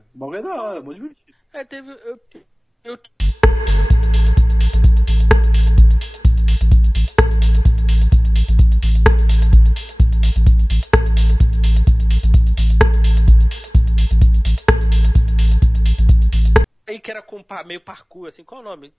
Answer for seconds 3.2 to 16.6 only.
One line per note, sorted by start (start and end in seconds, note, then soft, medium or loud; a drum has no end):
3.20 open hi-hat medium
3.43 3.52 E1 loud
3.43 kick loud
3.43 cross-stick loud
3.67 3.84 G1 loud
3.67 open hi-hat medium
3.90 4.32 A1 loud
3.90 kick loud
3.90 closed hi-hat soft
4.03 closed hi-hat soft
4.14 open hi-hat medium
4.26 closed hi-hat soft
4.37 4.67 A1 medium
4.37 kick loud
4.37 closed hi-hat soft
4.50 closed hi-hat soft
4.61 open hi-hat medium
4.73 5.02 A1 loud
4.73 closed hi-hat soft
4.84 kick loud
4.84 closed hi-hat soft
4.97 closed hi-hat soft
5.07 5.96 A1 medium
5.07 open hi-hat medium
5.20 closed hi-hat soft
5.31 kick loud
5.31 cross-stick medium
5.31 closed hi-hat soft
5.44 closed hi-hat soft
5.54 open hi-hat medium
5.67 closed hi-hat soft
5.78 kick loud
5.78 closed hi-hat soft
5.91 closed hi-hat soft
6.01 open hi-hat medium
6.14 closed hi-hat soft
6.25 6.55 A1 medium
6.25 kick loud
6.25 closed hi-hat soft
6.37 closed hi-hat soft
6.48 open hi-hat medium
6.61 6.90 A1 loud
6.61 closed hi-hat soft
6.72 kick loud
6.72 closed hi-hat soft
6.84 closed hi-hat soft
6.95 7.04 A1 medium
6.95 open hi-hat medium
7.08 closed hi-hat soft
7.18 7.60 A1 loud
7.18 kick loud
7.18 cross-stick medium
7.18 closed hi-hat soft
7.31 closed hi-hat soft
7.42 open hi-hat medium
7.55 closed hi-hat soft
7.65 8.07 A1 loud
7.65 kick loud
7.65 closed hi-hat soft
7.78 closed hi-hat soft
7.89 open hi-hat medium
8.01 closed hi-hat soft
8.12 8.42 A1 medium
8.12 kick loud
8.12 closed hi-hat soft
8.25 closed hi-hat soft
8.36 open hi-hat medium
8.48 8.77 A1 loud
8.48 closed hi-hat soft
8.59 kick loud
8.59 closed hi-hat soft
8.72 closed hi-hat soft
8.82 9.71 A1 medium
8.82 open hi-hat medium
8.95 closed hi-hat soft
9.06 kick loud
9.06 cross-stick medium
9.06 closed hi-hat soft
9.19 closed hi-hat soft
9.29 open hi-hat medium
9.42 closed hi-hat soft
9.53 kick loud
9.53 closed hi-hat soft
9.66 closed hi-hat soft
9.76 open hi-hat medium
9.89 closed hi-hat soft
10.00 10.30 A1 medium
10.00 kick loud
10.00 closed hi-hat soft
10.12 closed hi-hat soft
10.23 open hi-hat medium
10.36 10.65 A1 loud
10.36 closed hi-hat soft
10.47 kick loud
10.47 closed hi-hat soft
10.59 closed hi-hat soft
10.70 10.79 A1 medium
10.70 open hi-hat medium
10.83 closed hi-hat soft
10.93 11.35 A1 loud
10.93 kick loud
10.93 cross-stick medium
10.93 closed hi-hat soft
11.06 closed hi-hat soft
11.17 open hi-hat medium
11.30 closed hi-hat soft
11.40 11.82 A1 loud
11.40 kick loud
11.40 closed hi-hat soft
11.53 closed hi-hat soft
11.64 open hi-hat medium
11.76 closed hi-hat soft
11.87 12.17 A1 medium
11.87 kick loud
11.87 closed hi-hat soft
12.00 closed hi-hat soft
12.11 open hi-hat medium
12.23 12.52 A1 loud
12.23 closed hi-hat soft
12.34 kick loud
12.34 closed hi-hat soft
12.47 closed hi-hat soft
12.57 13.46 A1 medium
12.57 open hi-hat medium
12.70 closed hi-hat soft
12.81 kick loud
12.81 cross-stick medium
12.81 closed hi-hat soft
12.94 closed hi-hat soft
13.04 open hi-hat medium
13.17 closed hi-hat soft
13.28 kick loud
13.28 closed hi-hat soft
13.41 closed hi-hat soft
13.51 open hi-hat medium
13.64 closed hi-hat soft
13.75 14.05 A1 medium
13.75 kick loud
13.75 closed hi-hat soft
13.87 closed hi-hat soft
13.98 open hi-hat medium
14.11 14.40 A1 loud
14.11 closed hi-hat soft
14.22 kick loud
14.22 closed hi-hat soft
14.34 closed hi-hat soft
14.45 14.54 A1 medium
14.45 open hi-hat medium
14.58 closed hi-hat soft
14.68 15.10 A1 loud
14.68 kick loud
14.68 cross-stick medium
14.68 closed hi-hat soft
14.81 closed hi-hat soft
14.92 open hi-hat medium
15.05 closed hi-hat soft
15.15 15.57 A1 loud
15.15 kick loud
15.15 closed hi-hat soft
15.28 closed hi-hat soft
15.39 open hi-hat medium
15.52 closed hi-hat soft
15.62 15.92 A1 medium
15.62 kick loud
15.62 closed hi-hat soft
15.75 closed hi-hat soft
15.86 open hi-hat medium
15.98 16.27 A1 loud
15.98 closed hi-hat soft
16.09 kick loud
16.09 closed hi-hat soft
16.22 closed hi-hat soft
16.32 16.64 A1 medium
16.32 open hi-hat medium
16.45 closed hi-hat soft
16.56 kick loud
16.56 cross-stick medium
16.56 closed hi-hat soft